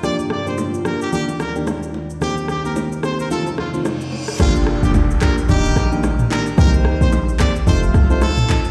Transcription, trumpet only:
X:1
M:4/4
L:1/16
Q:"Swing 16ths" 1/4=110
K:Gm
V:1 name="Trumpet"
d z d c z2 B G G z B z4 z | G z G B z2 c B A z F z4 z | F z2 G z2 B z G3 z3 B z | B z2 c z2 d z c z2 c A3 z |]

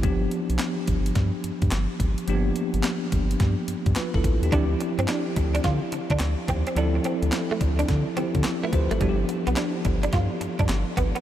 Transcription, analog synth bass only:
X:1
M:4/4
L:1/16
Q:"Swing 16ths" 1/4=107
K:Gmix
V:1 name="Analog synth bass" clef=bass
G,,,2 z B,,, z2 G,,,2 G,, z G,, G,, G,,, z ^G,,, z | G,,,2 z G,,, z2 G,,,2 G,, z G,, G,, z G,,, A,,, _E,, | D,,2 z G,, z2 D,,2 D, z D, D, D,, z _E,, z | D,,2 z D,, z2 D,,2 D, z D, D, z2 D,, ^G,,, |
G,,,2 z B,,, z2 G,,,2 G,, z G,, G,, G,,, z ^G,,, z |]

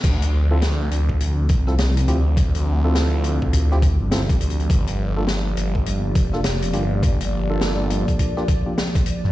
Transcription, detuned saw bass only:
X:1
M:4/4
L:1/16
Q:"Swing 16ths" 1/4=103
K:Dm
V:1 name="Detuned saw bass" clef=bass
D,,2 D,,4 D,,4 C,,4 D,,2- | D,, D,,6 D,,4 G,,,3 D,,2 | G,,,2 G,,,4 G,,,4 F,,,4 G,,,2- | G,,, G,,,6 z8 G,, |]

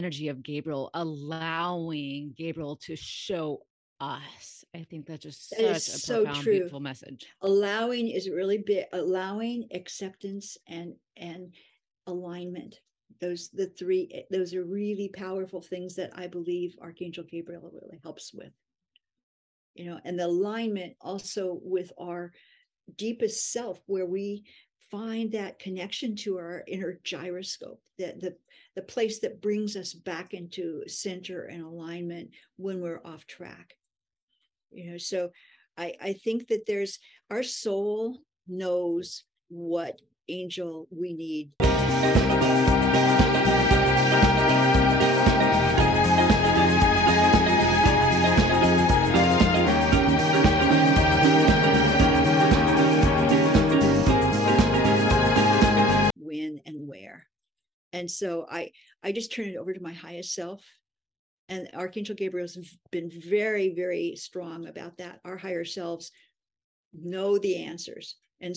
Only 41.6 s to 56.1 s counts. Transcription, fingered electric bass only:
X:1
M:4/4
L:1/16
Q:"Swing 16ths" 1/4=116
K:Cphr
V:1 name="Fingered electric bass" clef=bass
C,, C,, C,2 C,,2 C,2 C,,2 C,2 C,2 =B,,,2 | C,, C,, C,2 C,,2 C,2 C,,2 C,2 C,2 =E,,,2 | F,,, F,,, F,,2 F,,,2 F,,2 F,,,2 F,,2 F,,2 =E,,,2 | F,,, F,,, F,,2 F,,,2 F,,2 F,,,2 F,,2 F,,2 E,,2- |
E,, E,, E,2 E,,2 E,2 E,,2 E,2 E,2 =D,,2 | E,, E,, E,2 E,,2 E,2 E,,2 E,2 E,2 G,,,2 | A,,, A,,, A,,2 A,,,2 A,,2 A,,,2 A,,2 A,,2 G,,,2 |]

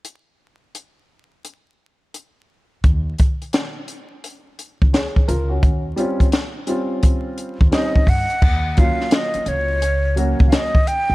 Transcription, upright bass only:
X:1
M:4/4
L:1/16
Q:"Swing 16ths" 1/4=86
K:Ebdor
V:1 name="Upright bass" clef=bass
z16 | E,,2 z8 z D,, z2 D,,2 | E,,2 z8 z E,, z2 =G,, z | E,,3 z3 D,,4- D,, D,, z3 D,, |]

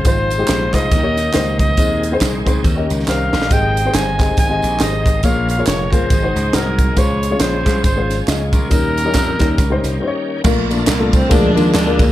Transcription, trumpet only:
X:1
M:4/4
L:1/8
Q:"Swing" 1/4=139
K:Ab
V:1 name="Trumpet"
c3 e4 e- | e2 z4 f2 | g2 a2 a2 e2 | f f d c3 B2 |
d2 c2 c2 z B- | B6 z2 | [K:Bb] z8 |]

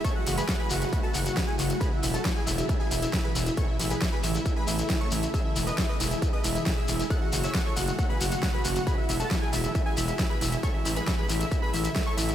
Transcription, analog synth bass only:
X:1
M:4/4
L:1/8
Q:1/4=136
K:E
V:1 name="Analog synth bass" clef=bass
z F,,, z F,,, z F,,, z F,,, | z E,,, z E,,, z E,,, z E,,, | z A,,, z A,,, z A,,, z A,,, | z E,,, z E,,, z E,,, z E,,, |
z F,,, z F,,, z F,,, z F,,, | z E,,, z E,,, z E,,, z E,,, | z A,,, z A,,, z A,,, z A,,, |]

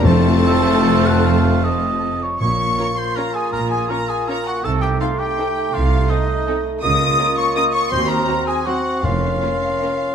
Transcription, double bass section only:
X:1
M:3/4
L:1/8
Q:1/4=160
K:Bbm
V:1 name="Double bass section" clef=bass
F,,,6- | F,,,4- F,,, z | B,,,2 z4 | B,,,2 z4 |
C,,2 z4 | C,,2 z4 | D,,2 z4 | E,,2 z4 |
F,,,2 z4 |]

